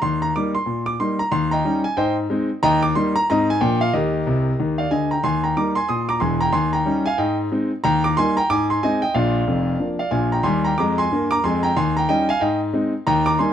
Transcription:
0.02 D#2 C6
0.22 A#5
0.36 G3 A#3 D#4 D6
0.55 C6
0.66 A#2
0.86 D6
1.00 G3 A#3 D#4 C6
1.19 A#5
1.32 D#2 C6
1.51 D#5 G5 A#5
1.65 G3 C#4 D#4
1.84 G#5
1.97 G#2 C5 D#5 G5
2.30 G#3 C4 D#4
2.63 D#2 D#5 G5 A#5
2.83 D6
2.95 G3 A#3 D#4 C6
3.16 A#5
3.30 G#2 G#3 C4 D#4 D#5 A#5
3.50 G#5
3.61 A#2 F3 A#3 D4 G5
3.81 F5
3.93 D#2 G4 A#4 D#5
4.27 C2 C3
4.59 D#2 D#3
4.78 D5 F5
4.91 D2 D3 D#5 G#5
5.11 G5 A#5
5.24 D#2 G#5 C6
5.44 G5 A#5
5.57 G3 A#3 D#4 A#5 D6
5.75 G#5 C6
5.89 A#2 C6 D#6
6.09 A#5 D6
6.20 E1 E2 G#5 C6
6.41 G5 A#5
6.52 D#2 G#5 C6
6.73 G5 A#5
6.86 G3 C#4 D#4
7.06 F5 G#5
7.18 G#2 D#5 G5
7.52 G#3 C4 D#4
7.84 D#2 G5 A#5
8.04 A#5 D6
8.17 G3 A#3 D#4 G#5 C6
8.37 G5 A#5
8.50 G#2 G#5 D6
8.70 G#5 C6
8.83 G#3 C4 D#4 D#5 G#5
9.02 D#5 G5
9.14 A#1 A#2 D5 F5
9.47 F1 F2
9.80 F3 A#3 D4
9.99 D5 F5
10.11 A#1 A#2 F5 G#5
10.32 G5 A#5
10.43 D#2 G3 G#5 C6
10.65 G5 A#5
10.78 F2 G#3 A#5 D6
10.98 G#5 C6
11.11 G2 A#3
11.31 A#5 D6
11.44 F2 G#3 G#5 C6
11.63 G5 A#5
11.76 D#2 G#5 C6
11.97 G5 A#5
12.09 G3 C#4 D#4 D#5 G5
12.29 F5 G#5
12.41 G#2 D#5 G5
12.73 G#3 C4 D#4
13.07 D#2 G5 A#5
13.26 A#5 D6
13.39 G3 A#3 D#4 G#5 C6

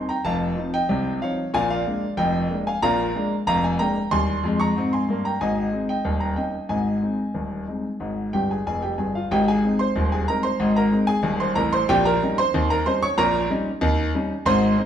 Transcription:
Already playing: D#3 C4 D#4
0.09 G5 A#5
0.25 F1 F2 F5 A5
0.56 F3 C4 D#4
0.74 D#5 G5
0.89 C2 C3
1.22 F3 C4 D#4 C#5 F5
1.54 A#1 A#2 F5 G#5
1.70 D5 F5
1.86 G#3 A#3 D4
2.17 F1 F2 D#5 G5
2.50 G#3 A#3 D4
2.67 F5 G#5
2.82 A#1 A#2 F5 A#5
3.15 G#3 A#3 D4
3.47 F1 F2 F5 A#5
3.64 F5 G#5
3.79 G#3 A#3 D4 G5 A#5
4.11 D#2 G3 G#5 C6
4.43 F2 G#3
4.60 A#5 C#6
4.76 G#2 C4
4.93 G#5 C6
5.08 G2 A#3
5.25 G5 A#5
5.41 G#1 G#2 D#5 G#5
5.73 G#3 C4 D#4
5.89 D#5 G5
6.05 D#1 D#2
6.20 G5 A#5
6.36 A#3 C#4 D#4 D#5 G5
6.69 G#1 G#2 D#5 G#5
7.02 G#3 C4 D#4
7.34 D#1 D#2
7.68 G#3 C4 D#4
8.00 G#1 G#2
8.33 G1 G2 G4 G5
8.51 G#4 G#5
8.66 F1 F2 G#4 G#5
8.82 G4 G5
8.98 G1 G2 G#4 G#5
9.15 F4 F5
9.31 G#1 G#2 G4 G5
9.48 G#4 G#5
9.64 G#3 C4 D#4
9.79 C5 C6
9.96 D#1 D#2
10.12 G#4 G#5
10.28 G#3 C4 D#4 A#4 A#5
10.43 C5 C6
10.60 G#1 G#2
10.76 A#4 A#5
10.92 G#3 C4 D#4
11.07 G#4 G#5
11.23 D#1 D#2
11.40 C5 C6
11.55 A1 A2 A#4 A#5
11.73 C5 C6
11.89 A#1 A#2 G4 G5
12.05 A#4 A#5
12.22 G3 C#4 D#4
12.38 C5 C6
12.54 D#2 D#3
12.70 A#4 A#5
12.86 G3 C#4 D#4 C5 C6
13.03 C#5 C#6
13.18 A#1 A#2 A#4 A#5
13.50 G3 C#4 D#4
13.81 D#2 D#3
14.15 G3 C#4 D#4
14.45 G#1 G#2 C5 C6
14.78 G#3 C4 D#4

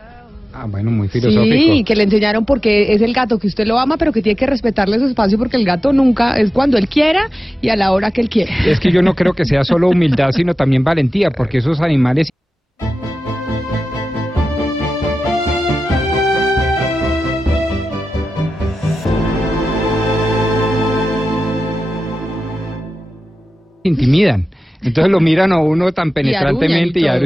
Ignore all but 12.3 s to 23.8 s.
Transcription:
12.79 A1 A2 A3 C4 E4 A4 C5 E5, taiko
12.84 C5
13.02 A1 A2 A3 E4 A4 E5
13.25 A1 A2 A3 E4 A4 E5
13.47 A1 A2 A3 E4 A4 E5, taiko
13.69 A1 A2 A3 E4 A4 E5
13.92 A1 A2 A3 E4 A4 E5
14.14 A1 A2 A3 E4 A4 E5
14.35 D2 D3 A3 D4 F4 A4 D5, taiko
14.57 D2 D3 A3 F4 A4 D5
14.80 D2 D3 A3 F4 A4 D5
15.01 D2 D3 A3 F4 A4 D5, taiko
15.24 D2 D3 A3 F4 A4 D5 F5
15.46 D2 D3 A3 F4 A4 D5, taiko
15.68 D2 D3 A3 F4 A4 D5
15.88 C2 E3 G4 C5 E5 G5, taiko
15.92 C3
16.11 C2 C3 E3 G4 C5 E5
16.34 C2 C3 E3 G4 C5 E5
16.56 C2 C3 E3 G4 C5 E5, taiko
16.78 C2 C3 E3 E4 G4 C5 E5
17.00 C2 C3 E3 G4 C5 E5, taiko
17.22 C2 C3 E3 G4 C5 E5
17.45 G1 G2 G3 E4 G4 B4 D5 E5, taiko, reverse cymbal
17.69 G1 G2 G3 G4 B4 D5
17.90 G1 G2 G3 D4 G4 B4 D5
18.14 G1 G2 G3 G4 B4 D5, taiko
18.36 G1 G2 G3 G4 B4 D5, taiko mid
18.59 G1 G2 G3 G4 B4 D5, taiko
18.82 G1 G2 G3 G4 B4 D5, taiko mid
19.05 A1 A2 C4 E4 A4 C5 A5, taiko low, tam-tam, impact

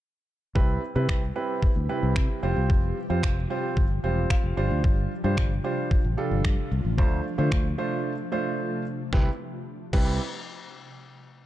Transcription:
0.55 C2 C3 G3 C4 E4 G4 B4, kick
0.95 C3 G3 C4 E4 B4
1.09 C2, finger snap, kick
1.35 G3 C4 E4 B4
1.63 kick
1.76 D2
1.89 G3 C4 E4 B4
2.03 C2
2.16 C3, finger snap, kick
2.42 F1 F3 G3 C4 F4 C5
2.56 C2
2.70 F1, kick
3.10 F2 G3 C4 F4 C5
3.23 F1, finger snap, kick
3.50 G3 C4 F4 C5
3.77 G1, kick
4.04 E1 G3 C4 F4 C5 G5
4.30 F5, finger snap, kick
4.44 F1
4.57 G1 F3 G3 D4 F4 C5
4.71 D2
4.84 G1, kick
5.24 G2 G3 D4 F4 C5
5.37 G1, finger snap, kick
5.64 G3 D4 F4 C5
5.91 kick
6.05 A1
6.17 G3 D4 F4 A4
6.31 G1
6.45 G2, finger snap, kick
6.72 C2
6.85 A1
6.98 D2 A3 D4 F4 C5, kick
7.38 D3 A3 D4 F4 C5
7.52 D2, finger snap, kick
7.78 A3 D4 F4 C5
8.32 A3 D4 F4 C5
9.13 C2 G3 C4 E4 B4, kick, snare
9.93 C2 G3 C4 E4 B4, kick, crash

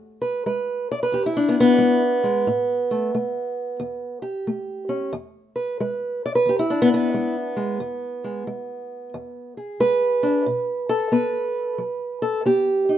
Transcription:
Already playing: E2
0.22 B4
0.46 G#3 B4
0.92 D5
1.03 B4
1.12 E2 G4
1.26 E4
1.37 D4
1.49 B3
1.60 B3
1.78 G#3
2.24 G#3
2.47 A2
2.91 A3
3.15 A3
3.80 E2
4.22 G4
4.47 A3
4.89 C#4
5.13 E2
5.56 B4
5.80 G#3 B4
6.26 D5
6.35 B4
6.46 E2 G4
6.59 E4
6.70 D4
6.82 B3
6.94 B3
7.14 G#3
7.57 G#3
7.80 E2
8.24 G#3
8.47 G#3
9.14 E2
9.57 G#4
9.80 G#3 B4
10.23 D4
10.46 B2
10.89 A4
11.12 B3 B4
11.78 F#3
12.22 A4
12.46 B3 G4
12.89 D#4

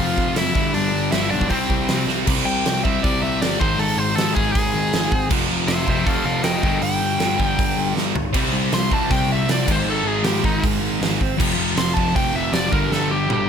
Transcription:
Already playing: F2 C3 F3 C4
0.00 F1 C3 F3 F4 F5
0.18 F1, kick
0.36 F#1 E4 E5, snare, open hi-hat
0.54 G1 G2 D3 G3, kick
0.74 G1 D4 D5, open hi-hat
0.94 G1
1.12 G1 G2 D3 G3 E4 E5, snare, open hi-hat
1.30 B1 D3 G3 D4 D5
1.35 G2
1.41 kick
1.49 C2 C3 G3 C4 C5, kick, open hi-hat
1.70 C2, kick
1.88 C2, snare, open hi-hat
2.07 C2 C3 G3 C4, snare
2.27 C2 C3 G3 C4, kick, crash
2.45 C2 G5
2.66 C2, snare, open hi-hat
2.84 C2 C3 G3 C4 E5, kick
3.01 C2 C3 G3 D5, kick, open hi-hat
3.06 C4
3.22 C2 E5
3.41 G1 D5, snare, open hi-hat
3.59 G#1 G#2 D#3 G#3 C5, kick
3.79 G#1 A4, open hi-hat
3.97 G#1 C5
4.15 G#1 G#2 D#3 G#3 A4, snare, open hi-hat
4.33 G#1 D#3 G#3 G#4, kick
4.37 G#2
4.53 G#1 G#4, kick, open hi-hat
4.74 G#1
4.93 G#1, snare, open hi-hat
5.12 G#1, kick
5.30 F1 F2 C3 F3, kick, crash
5.51 F1
5.68 F1 C5 E5, snare, open hi-hat
5.87 F1 F2 C3 F3 C5 E5, kick
6.05 F1 F2 C3 F3 A4 F5, kick, open hi-hat
6.25 F1 A4 F5
6.43 F1 D#5 G5, snare, open hi-hat
6.62 G1 G2 D3 G3 D#5 G5, kick
6.82 G1 G5, open hi-hat
7.01 G1
7.19 G1 G2 D3 G3, snare, open hi-hat
7.37 G1 D3 G3, kick
7.41 G2
7.59 G1, kick, open hi-hat
7.77 G1
7.94 G1, snare
8.15 G1, floor tom
8.33 C2 C3 G3 C4, kick, open hi-hat, crash
8.53 C2
8.71 C2 C6, snare, open hi-hat
8.91 C2 C3 G3 C4 A5, kick
9.10 C2 C3 G3 C4 G5, kick, open hi-hat
9.28 C2
9.32 E5
9.47 C2 D5, snare, open hi-hat
9.65 G#1 G#2 D#3 G#3, kick, crash
9.72 C5
9.85 G#1
9.90 A4
10.04 G#1 G#4
10.23 G#1 G#2 G4, snare, open hi-hat
10.27 D#3 G#3
10.42 G#1 G#2 D#3 G#3 D#4, kick
10.64 G#1, kick, open hi-hat
10.81 G#1
11.00 G#1 G#2 D#3 G#3, snare, open hi-hat
11.21 G#1, kick
11.38 F1 F2 C3 F3, kick, crash
11.58 F1
11.76 F1 C6, snare, open hi-hat
11.94 F1 C3 F3 A5, kick
11.98 F2
12.12 F1 F2 C3 G5, kick, open hi-hat
12.17 F3
12.34 F1 E5
12.53 F1 D5, snare, open hi-hat
12.71 G1 G2 D3 G3 A#4, kick
12.90 G1 A4, snare
13.11 G1 G4
13.28 G1 G2 D3 G3, high tom
13.33 G4

